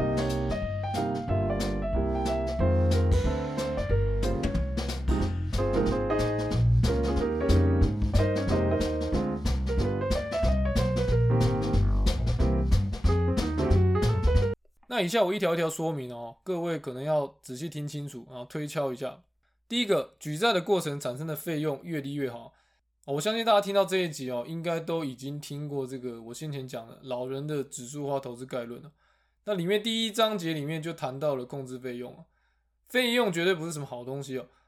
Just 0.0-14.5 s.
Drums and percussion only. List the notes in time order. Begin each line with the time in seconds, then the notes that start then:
0.17 snare, ride
0.29 hi-hat pedal
0.49 snare
0.62 brush sweep
0.94 snare, hi-hat pedal
1.14 snare
1.27 brush sweep
1.59 snare, hi-hat pedal
1.93 brush sweep
2.25 snare, hi-hat pedal
2.46 snare
2.58 brush sweep
2.91 snare, hi-hat pedal
3.12 kick, ride
3.25 brush sweep
3.58 snare, hi-hat pedal
3.77 snare
3.90 brush sweep
4.22 hi-hat pedal, high tom
4.43 high tom
4.54 mid tom
4.77 snare
4.88 snare, hi-hat pedal
5.08 kick, crash
5.21 brush sweep, snare
5.53 snare, hi-hat pedal
5.73 snare
5.85 brush sweep, snare
6.18 snare, hi-hat pedal
6.38 snare
6.50 brush sweep, snare
6.83 snare, hi-hat pedal
6.94 snare
7.03 snare
7.16 brush sweep, snare
7.49 snare, hi-hat pedal
7.82 brush sweep, snare
8.02 kick
8.14 snare, hi-hat pedal
8.35 snare
8.47 brush sweep, snare
8.80 snare, hi-hat pedal
9.00 snare
9.13 brush sweep, snare
9.45 snare, hi-hat pedal
9.66 snare
9.78 brush sweep, snare
10.10 snare, hi-hat pedal
10.31 snare
10.43 brush sweep, snare
10.75 snare, hi-hat pedal
10.96 snare
11.07 brush sweep, snare
11.40 snare, hi-hat pedal
11.61 snare
11.73 brush sweep, snare
12.06 snare, hi-hat pedal
12.26 snare
12.40 brush sweep, snare
12.71 snare, hi-hat pedal
12.92 snare
13.04 brush sweep, snare
13.37 snare, hi-hat pedal
13.58 snare
13.70 brush sweep, snare
14.02 snare, hi-hat pedal
14.22 snare
14.35 brush sweep, snare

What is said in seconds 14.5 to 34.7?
那以下我一条一条说明哦，各位可能要仔细听清楚，然后推敲一下。第一个，举债的过程产生的费用越低越好。我相信大家听到这一集哦，应该都已经听过这个我先前讲的老人的指数化投资概论了。那里面第一章节里面就谈到了控制费用啊，费用绝对不是什么好东西哦。